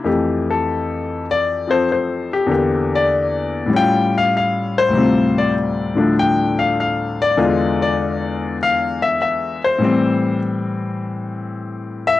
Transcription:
X:1
M:4/4
L:1/8
Q:"Swing" 1/4=98
K:F
V:1 name="Grand piano"
z A3 d c c G- | G d3 g f f c- | c d3 g f f d- | d d3 f e e c- |
c2 z4 z e |]
V:2 name="Grand piano" clef=bass
[F,,E,A,G]4- [F,,E,A,G] [F,CA]3 | [E,,D,B,G]4 [A,,G,^CF]4 | [D,,A,,C,G,CF]3 [A,,D,F,A,D]4- [A,,D,F,A,D] | [E,,D,^G,F]8 |
[A,,E,G,C]8 |]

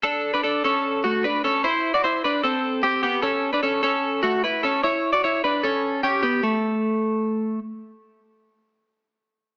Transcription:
X:1
M:4/4
L:1/16
Q:1/4=150
K:Amix
V:1 name="Clean electric guitar"
[DA]3 [DB] [DA]2 [CA]4 [A,F]2 [DB]2 [CA]2 | [E=c]3 [Fd] [Ec]2 [DB]2 [=CA]4 [CG]2 [B,G]2 | [CA]3 [DB] [CA]2 [CA]4 [A,F]2 [EB]2 [CA]2 | [Ec]3 [Fd] [Ec]2 [DB]2 [CA]4 [CG]2 [B,G]2 |
A,12 z4 | z16 |]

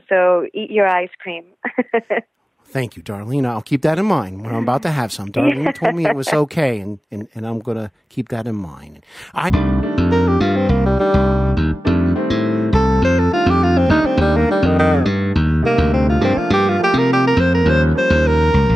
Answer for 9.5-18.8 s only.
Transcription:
X:1
M:4/4
L:1/16
Q:1/4=103
K:Cdor
V:1 name="Tenor saxophone"
z4 B G F C B, G, G,4 z2 | z6 A2 c A F G F C E C | G, B, G, E, E,2 z4 B,2 C F C F | G F G B G B c B c z c2 B4 |]
V:2 name="Grand piano"
[E,G,A,D]2 [E,G,A,D]6 z2 [E,G,A,D]6 | [E,G,A,D]2 [E,G,A,C]6 z2 [E,G,A,D]4 [E,G,A,D]2- | [E,G,A,D]2 [E,G,A,D]6 z2 [C,G,A,E]4 [F,A,B,D]2- | [F,A,B,D]2 [F,A,B,F]6 [F,G,B,_D]2 [F,G,B,D]6 |]
V:3 name="Slap bass" clef=bass
C,,2 z F,,3 G,,2 C,,2 z C,,3 E,, z | F,,2 z A,,3 C,,2 F,,2 z F,,3 E,, z | E,,2 z F,,3 G,,2 E,,2 z D,,3 G,, z | G,,2 z C,3 F,,2 E,,2 z E,,3 _D,, B,,, |]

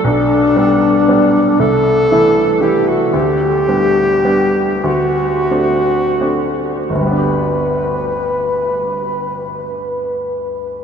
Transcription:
X:1
M:6/8
L:1/16
Q:3/8=33
K:G
V:1 name="Alto saxophone"
D6 A4 G F | G6 F6 | B12 |]
V:2 name="Grand piano"
B,,,2 [G,B,D]2 [G,B,D]2 C,,2 [E,A,E]2 [E,A,E]2 | D,,2 [G,B,D]2 [G,B,D]2 D,,2 [A,CD]2 [A,CD]2 | [G,,,D,,G,B,DG]12 |]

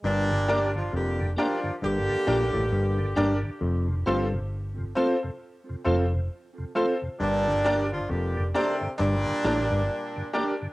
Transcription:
X:1
M:4/4
L:1/16
Q:"Swing 16ths" 1/4=67
K:Gm
V:1 name="Grand piano"
z2 [DGBd] z3 [DGBd] [Bd] z2 [DGBd] z3 [DGBd] z | z2 [CFAc] z3 [CFAc] [Ac] z2 [CFAc] z3 [CFAc] z | z2 [DGBd] z3 [DGBd] [Bd] z2 [DGBd] z3 [DGBd] z |]
V:2 name="Clean electric guitar"
z2 [DGB]2 z2 [DGB]2 z2 [DGB]2 z2 [DGB]2 | z2 [CFA]2 z2 [CFA]2 z2 [CFA]2 z2 [CFA]2 | z2 [DGB]2 z2 [DGB]2 z2 [DGB]2 z2 [DGB]2 |]
V:3 name="Horn section"
[B,,G,D]3 [F,DF] [D,B,G]2 [F,DF]2 [D,B,G]6 z2 | z16 | [B,,G,D]3 [F,DF] [D,B,G]2 [C,A,C]2 [B,,G,D]6 z2 |]
V:4 name="Tonewheel organ"
z2 [B,DG]2 z2 [B,DG]2 z2 [B,DG]2 z2 [B,DG]2 | z2 [A,CF]2 z2 [A,CF]2 z2 [A,CF]2 z2 [A,CF]2 | z2 [B,DG]2 z2 [B,DG]2 z2 [B,DG]2 z2 [B,DG]2 |]
V:5 name="Tonewheel organ" clef=bass
z [G,,D,] z [G,,D,] z [G,,D,] z [G,,D,] z [G,,D,] z [G,,D,] z [G,,D,] z [G,,D,] | z [F,,C,] z [F,,C,] z [F,,C,] z [F,,C,] z [F,,C,] z [F,,C,] z [F,,C,] z [F,,C,] | z [G,,D,] z [G,,D,] z [G,,D,] z [G,,D,] z [G,,D,] z [G,,D,] z [G,,D,] z [G,,D,] |]
V:6 name="Clav" clef=bass
G,,2 z2 F,,2 z2 G,, z B,, A,, G,,2 G,, z | F,,2 G,,2 z6 F,,2 z4 | G,,2 z2 F,,2 z2 G,, z A,, G,, z4 |]
V:7 name="Fingered electric bass" clef=bass
G,,,4 F,,,2 z2 G,,, z B,,, A,,, G,,,2 G,,, z | F,,,2 G,,,4 z4 F,,,2 z4 | G,,,4 F,,,2 z2 G,,, z A,,, G,,, z4 |]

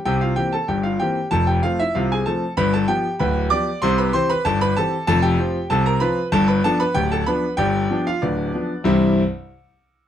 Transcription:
X:1
M:2/4
L:1/16
Q:1/4=95
K:C
V:1 name="Grand piano"
[Gg] [Ff] [Gg] [Aa] [Gg] [Ff] [Gg]2 | [Aa] [Gg] [Ff] [Ee] [Ff] [_A_a] [=A=a]2 | [Bb] [Aa] [Gg]2 [Bgb]2 [dd']2 | [cc'] [Bb] [cc'] [Bb] [Aa] [Bb] [Aa]2 |
[Aa] [Gg]3 [Aa] [_B_b] [=B=b]2 | [Aa] [Bb] [Aa] [Bb] [Gg] [Aa] [Bb]2 | [Gdg]3 [Ff] [DBd]4 | [C,,G,,E,G,CEc]2 z6 |]
V:2 name="Grand piano" clef=bass
[C,,C,]2 [E,_B,C]2 [G,,,G,,]2 [E,B,C]2 | [F,,,F,,]2 [F,A,C]2 [C,,C,]2 [F,A,C]2 | [G,,,G,,]2 [F,B,]2 [D,,,D,,]2 [F,B,G]2 | [C,,C,]2 [E,CG]2 [G,,,G,,]2 [E,CG]2 |
[F,,,F,,]2 [F,CF]2 [C,,C,]2 [F,CF]2 | [G,,,G,,]2 [F,B,D]2 [D,,,D,,]2 [F,B,D]2 | [G,,,G,,]2 [F,B,D]2 [D,,,D,,]2 [F,B,D]2 | z8 |]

